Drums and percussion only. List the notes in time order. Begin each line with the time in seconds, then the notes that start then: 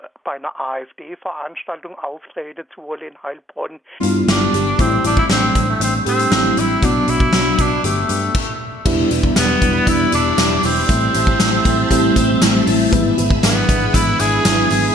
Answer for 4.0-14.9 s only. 4.03 closed hi-hat
4.28 snare, closed hi-hat
4.54 closed hi-hat
4.79 kick, closed hi-hat
5.04 closed hi-hat
5.17 kick
5.30 snare, closed hi-hat
5.55 kick, closed hi-hat
5.81 closed hi-hat
6.06 closed hi-hat
6.19 closed hi-hat
6.31 snare, closed hi-hat
6.57 closed hi-hat
6.82 kick, closed hi-hat
7.08 closed hi-hat
7.20 kick
7.33 snare, closed hi-hat
7.58 kick, closed hi-hat
7.84 closed hi-hat
8.09 closed hi-hat
8.35 kick, crash
8.85 kick, crash, tambourine
9.11 closed hi-hat, tambourine
9.23 kick
9.36 snare, closed hi-hat, tambourine
9.62 kick, closed hi-hat
9.87 kick, closed hi-hat, tambourine
10.12 closed hi-hat, tambourine
10.38 snare, closed hi-hat, tambourine
10.63 open hi-hat, tambourine
10.89 kick, closed hi-hat, tambourine
11.14 closed hi-hat, tambourine
11.27 kick
11.40 snare, closed hi-hat, tambourine
11.65 kick, closed hi-hat, tambourine
11.91 kick, closed hi-hat, tambourine
12.16 kick, closed hi-hat, tambourine
12.41 snare, closed hi-hat, tambourine
12.67 open hi-hat, tambourine
12.93 kick, closed hi-hat, tambourine
13.18 closed hi-hat, tambourine
13.30 kick
13.43 snare, closed hi-hat, tambourine
13.69 kick, closed hi-hat, tambourine
13.94 kick, closed hi-hat, tambourine
14.19 closed hi-hat, tambourine
14.45 snare, closed hi-hat, tambourine
14.70 open hi-hat, tambourine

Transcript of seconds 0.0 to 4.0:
bei einer AfD-Veranstaltung auftreten zu wollen in Heilbronn,